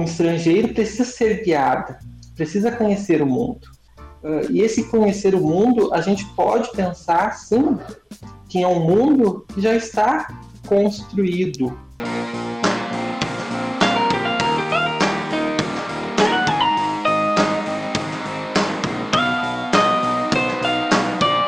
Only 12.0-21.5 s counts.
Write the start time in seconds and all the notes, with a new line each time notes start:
Already playing: A#4
12.04 A#1 A#2, open hi-hat
12.33 A#1, open hi-hat
12.62 A#1 F4, snare, open hi-hat
12.91 A#1 C4, open hi-hat
13.21 A#1 A#3, kick, open hi-hat
13.38 snare
13.51 A#1 C4, open hi-hat
13.80 A#1 F3 F5, snare, open hi-hat
13.96 A#4
14.10 A#1 A#3 G4, kick, open hi-hat
14.25 F5
14.39 D#1 D#2 A#4, kick, open hi-hat
14.58 G4
14.70 D#1 F5, open hi-hat
14.86 A#4
15.00 D#1 D#4 G4, snare, open hi-hat
15.30 D#1 A#3 D#4, open hi-hat
15.58 D#1 G3, kick, open hi-hat
15.75 snare
15.89 D#1 A#3, open hi-hat
16.17 D#1 D#3 A#4, snare, open hi-hat
16.32 F#5
16.47 G#1 G#2 G#5, kick, open hi-hat
16.61 A#5
16.77 G#1 G#2, open hi-hat
17.05 G#1 D#5, open hi-hat
17.36 G#1 D#4, snare, open hi-hat
17.66 G#1 C4, open hi-hat
17.95 G#1 G#3, kick, open hi-hat
18.11 snare
18.25 G#1 C4, open hi-hat
18.55 G#1 D#3, snare, open hi-hat
18.84 A#1 G#3, kick, open hi-hat
19.13 B1 B2 F5, kick, open hi-hat
19.43 B1, open hi-hat
19.72 B1 F#4 D#5, snare, open hi-hat
20.03 B1 D#4, open hi-hat
20.32 B1 B3 C5, kick, open hi-hat
20.48 snare
20.61 B1 D#4 F5, open hi-hat
20.91 B1 F#3, snare, open hi-hat
21.21 A#1 A#2 D5, kick, open hi-hat